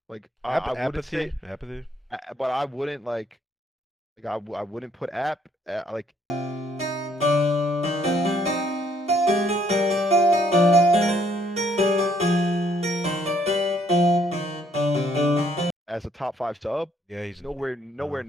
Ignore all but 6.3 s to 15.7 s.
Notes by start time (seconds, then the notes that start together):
Already playing: C3 F4
6.80 D#4
7.21 D3 D4
7.84 D#3
8.04 F3 C4
8.25 G3
8.45 C4 D#4
9.08 F4
9.27 G#3 G4
9.49 G#4
9.69 G3 A#4
9.90 G4
10.11 F4
10.32 D#4
10.52 F3 D4
10.73 F4
10.93 G#3 C5
11.01 A#4
11.09 C5
11.56 A#4
11.78 G3 G#4
11.98 G4
12.20 F3 G#4
12.83 A#4
13.04 D#3 C5
13.26 D5
13.46 G3 B4
13.89 F3
14.32 D#3
14.74 D3
14.95 C3
15.15 D3
15.37 D#3
15.57 F3